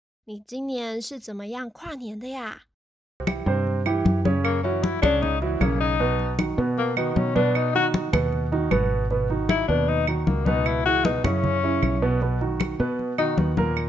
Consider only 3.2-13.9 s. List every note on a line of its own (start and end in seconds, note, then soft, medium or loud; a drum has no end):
3.20 3.41 C2 medium
3.27 3.43 E3 medium
3.27 3.44 E4 medium
3.27 3.44 G4 medium
3.27 high conga medium
3.27 claves medium
3.46 4.01 G2 medium
3.46 3.79 C3 medium
3.46 3.79 C4 medium
3.46 3.79 C5 medium
3.67 high conga soft
3.86 4.18 E3 medium
3.86 4.18 E4 medium
3.86 4.18 G4 medium
3.86 high conga soft
3.86 claves medium
4.05 4.97 F#2 medium
4.05 high conga medium
4.25 4.57 C#3 medium
4.25 4.57 C#4 medium
4.25 4.57 C#5 medium
4.25 high conga medium
4.44 4.62 A#3 medium
4.44 high conga soft
4.44 claves medium
4.63 4.96 E3 medium
4.63 4.84 C#4 medium
4.63 4.96 E4 medium
4.63 4.96 F#4 medium
4.63 high conga soft
4.83 5.01 E4 medium
4.83 high conga medium
5.02 5.57 C#2 medium
5.02 5.35 C#3 medium
5.02 5.35 C#4 medium
5.02 5.23 D4 loud
5.02 5.35 C#5 medium
5.02 high conga medium
5.02 low conga medium
5.02 claves medium
5.22 5.40 D#4 medium
5.22 high conga soft
5.22 low conga medium
5.41 5.58 E3 medium
5.41 5.57 F#3 medium
5.41 5.58 E4 medium
5.41 5.58 F#4 medium
5.41 high conga soft
5.61 6.52 B1 medium
5.61 5.93 C#3 medium
5.61 5.80 A#3 medium
5.61 5.93 C#4 medium
5.61 5.94 C#5 medium
5.61 high conga medium
5.61 claves medium
5.80 6.35 D#4 medium
6.00 6.32 B2 medium
6.00 6.32 B3 medium
6.00 6.32 B4 medium
6.00 high conga soft
6.19 high conga soft
6.39 6.55 D#3 medium
6.39 6.55 D#4 medium
6.39 6.55 F#4 medium
6.39 high conga medium
6.39 claves medium
6.58 6.90 B2 medium
6.58 7.12 B2 medium
6.58 6.90 B3 medium
6.58 6.90 B4 medium
6.78 6.96 A#3 medium
6.78 high conga soft
6.96 7.29 D#3 medium
6.96 7.18 B3 medium
6.96 7.29 D#4 medium
6.96 7.29 F#4 medium
6.96 high conga soft
6.96 claves medium
7.16 8.08 B2 medium
7.16 7.35 C#4 medium
7.16 high conga medium
7.35 7.67 B2 medium
7.35 7.68 B3 loud
7.35 7.57 D4 loud
7.35 7.68 B4 loud
7.35 high conga medium
7.55 7.75 D#4 medium
7.55 high conga soft
7.55 claves medium
7.74 8.06 D#3 medium
7.74 8.07 D#4 medium
7.74 8.07 F#4 medium
7.74 7.87 F#4 loud
7.74 high conga soft
7.94 high conga medium
8.13 8.68 D#2 medium
8.13 8.45 B2 medium
8.13 8.45 B3 medium
8.13 8.45 B4 medium
8.13 high conga medium
8.13 low conga medium
8.13 claves medium
8.33 high conga soft
8.52 8.68 D#3 medium
8.52 8.68 D#4 medium
8.52 8.69 F#4 medium
8.52 high conga soft
8.71 9.63 G#1 loud
8.71 9.03 B2 medium
8.71 9.03 B3 medium
8.71 9.04 B4 medium
8.71 high conga medium
8.71 claves medium
9.10 9.27 B2 medium
9.10 9.27 B3 medium
9.10 9.27 B4 medium
9.10 high conga soft
9.30 9.62 D#3 medium
9.30 9.62 D#4 medium
9.30 9.62 F#4 medium
9.30 high conga soft
9.49 9.67 E4 medium
9.49 high conga medium
9.49 claves medium
9.68 10.23 D#2 medium
9.68 10.01 B2 medium
9.68 10.01 B3 medium
9.68 9.90 D4 medium
9.68 10.02 B4 medium
9.88 10.08 D#4 medium
9.88 high conga soft
10.07 10.40 D#3 medium
10.07 10.24 F#3 soft
10.07 10.40 D#4 medium
10.07 10.40 F#4 medium
10.07 high conga soft
10.07 claves medium
10.27 11.18 C#2 medium
10.27 10.48 A#3 medium
10.27 high conga medium
10.46 10.79 B2 medium
10.46 10.79 B3 medium
10.46 10.68 D#4 medium
10.46 10.79 B4 medium
10.46 high conga medium
10.66 10.85 E4 medium
10.66 high conga soft
10.66 claves medium
10.85 11.02 E3 medium
10.85 11.02 E4 medium
10.85 11.07 F#4 loud
10.85 11.02 G#4 medium
10.85 high conga soft
11.05 11.21 B2 medium
11.05 11.21 B3 medium
11.05 11.24 D#4 medium
11.05 11.21 B4 medium
11.05 high conga medium
11.24 11.78 F#2 medium
11.24 11.56 C#3 medium
11.24 11.56 C#4 medium
11.24 12.18 C#4 loud
11.24 11.56 E4 medium
11.24 high conga medium
11.24 low conga medium
11.24 claves medium
11.44 high conga soft
11.44 low conga medium
11.63 11.95 C#3 medium
11.63 11.95 C#4 medium
11.63 11.96 E4 medium
11.63 high conga soft
11.82 12.74 B1 loud
11.82 high conga medium
11.82 claves medium
12.02 12.18 B2 loud
12.02 12.18 B3 medium
12.02 12.18 B4 medium
12.21 12.37 B2 medium
12.21 12.38 B3 medium
12.21 12.38 B4 medium
12.21 high conga soft
12.41 12.73 D#3 medium
12.41 12.73 D#4 medium
12.41 12.73 F#4 medium
12.41 high conga soft
12.60 high conga medium
12.60 claves medium
12.80 13.34 B2 medium
12.80 13.12 B2 medium
12.80 13.12 B3 medium
12.80 13.12 B4 medium
12.99 high conga soft
13.18 13.50 D#3 medium
13.18 13.50 D#4 medium
13.18 13.40 D#4 medium
13.18 13.50 F#4 medium
13.18 high conga soft
13.18 claves medium
13.38 13.88 D#2 medium
13.38 13.77 B3 medium
13.38 high conga medium
13.57 13.88 A#2 medium
13.57 13.88 A#3 medium
13.57 13.88 A#4 loud
13.57 high conga medium
13.77 high conga soft
13.77 claves medium